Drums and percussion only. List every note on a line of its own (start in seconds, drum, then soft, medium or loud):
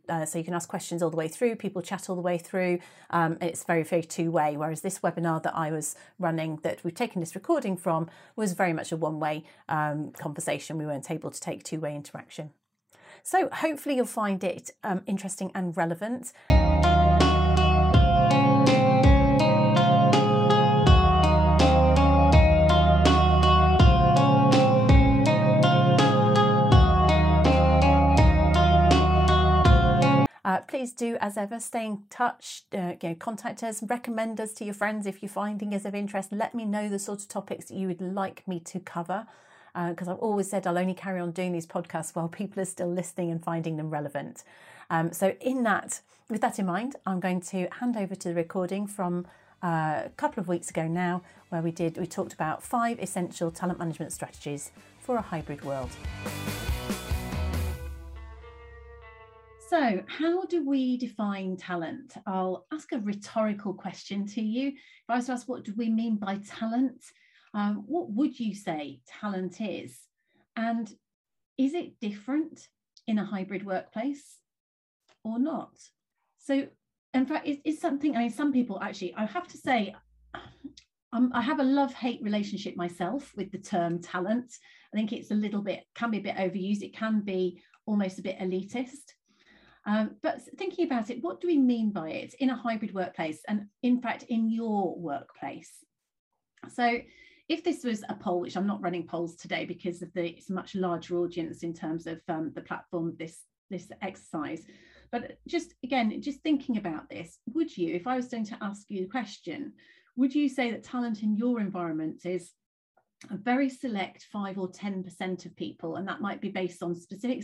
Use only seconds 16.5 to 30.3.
16.83 closed hi-hat soft
17.20 snare loud
17.20 closed hi-hat medium
17.57 closed hi-hat soft
17.94 kick medium
17.94 closed hi-hat medium
18.31 closed hi-hat medium
18.66 snare loud
18.66 closed hi-hat medium
19.03 kick medium
19.03 closed hi-hat soft
19.39 closed hi-hat medium
19.77 closed hi-hat soft
20.13 snare medium
20.13 closed hi-hat medium
20.50 closed hi-hat soft
20.87 kick medium
20.87 closed hi-hat medium
21.24 closed hi-hat medium
21.59 snare loud
21.59 closed hi-hat medium
21.96 closed hi-hat soft
22.32 kick medium
22.32 closed hi-hat medium
22.69 closed hi-hat soft
23.06 snare loud
23.06 closed hi-hat medium
23.43 closed hi-hat soft
23.79 kick medium
23.79 closed hi-hat medium
24.17 closed hi-hat medium
24.52 snare loud
24.52 closed hi-hat medium
24.89 kick medium
24.89 closed hi-hat soft
25.25 closed hi-hat medium
25.62 closed hi-hat soft
25.99 snare loud
25.99 closed hi-hat medium
26.36 closed hi-hat soft
26.72 kick medium
26.72 closed hi-hat medium
27.09 closed hi-hat medium
27.44 snare loud
27.44 closed hi-hat medium
27.82 closed hi-hat soft
28.18 kick medium
28.18 closed hi-hat medium
28.55 closed hi-hat soft
28.91 snare medium
28.91 closed hi-hat medium
29.28 closed hi-hat medium
29.65 kick medium
29.65 closed hi-hat medium
30.02 closed hi-hat medium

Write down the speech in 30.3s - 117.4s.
Uh, please do, as ever, stay in touch. Uh, you know, contact us, recommend us to your friends if you're finding us of interest. Let me know the sort of topics that you would like me to cover. Because uh, I've always said I'll only carry on doing these podcasts while people are still listening and finding them relevant. Um, so, in that, with that in mind, I'm going to hand over to the recording from uh, a couple of weeks ago now, where we did we talked about five essential talent management strategies for a hybrid world. So, how do we define talent? I'll ask a rhetorical question to you. If I was to ask, what do we mean by talent? Um, what would you say talent is? And is it different in a hybrid workplace or not? So, in fact, it's, it's something, I mean, some people actually, I have to say, um, I have a love hate relationship myself with the term talent. I think it's a little bit, can be a bit overused. It can be almost a bit elitist. Um, but thinking about it, what do we mean by it in a hybrid workplace and, in fact, in your workplace? So, if this was a poll, which I'm not running polls today because of the it's a much larger audience in terms of um, the platform this this exercise, but just again, just thinking about this, would you, if I was going to ask you the question, would you say that talent in your environment is a very select five or 10% of people, and that might be based on specific